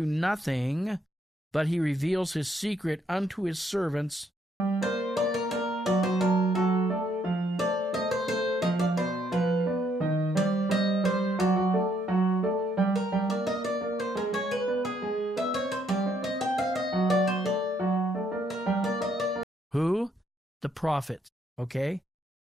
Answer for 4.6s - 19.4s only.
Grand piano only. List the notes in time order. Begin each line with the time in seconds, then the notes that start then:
Already playing: G3 G4 G5
4.81 A#3 A#4 D5
5.16 A#3 A#4 D5
5.51 A#3 A#4 D5
5.86 F#3 F#4 F#5
6.03 F#3 F#4 F#5
6.20 F#3 D5 A5
6.55 F#3 F#4 F#5
6.90 A3 A4 D5
7.24 F3 F4 F5
7.59 A3 A4 C5
7.93 A3 A4 C5
8.28 A3 A4 C5
8.62 F3 F4 F5
8.79 F3 F4 F5
8.97 B2 D5 B5
9.32 F3 F4 F5
9.66 B3 B4 D5
10.00 D#3 D#4 D#5
10.35 G3 G4 C5
10.69 G3 G4 C5
11.04 G3 G4 C5
11.39 F#3 F#4 F#5
11.56 F#3 F#4 F#5
11.73 A3 A4 D5
12.08 F#3 F#4 F#5
12.43 A3 A4 D5
12.77 G3 G4 G5
13.12 G3 G4 G5
13.29 A#3 A#4 D5
13.46 A#3 A#4 D5
13.81 A#3 A#4 D5
14.15 G#3 G#4 G#5
14.32 G#3 G#4 G#5
14.67 B3 B4 D5
15.02 G#3 G#4 G#5
15.36 B3 B4 D5
15.54 C4 C5 D#5
15.88 G3 G4 G5
16.06 C4 C5 D#5
16.22 C4 C5 D#5
16.58 C4 C5 D#5
16.92 F#3 F#4 F#5
17.10 F#3 F#4 F#5
17.45 A3 A4 D5
17.79 F#3 F#4 F#5
18.14 A3 A4 D5
18.31 A#3 A#4 D5
18.66 G3 G4 G5
18.83 A#3 A#4 D5
19.01 A#3 A#4 D5
19.35 A#3 A#4 D5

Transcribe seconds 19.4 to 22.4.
Who? The prophets. Okay?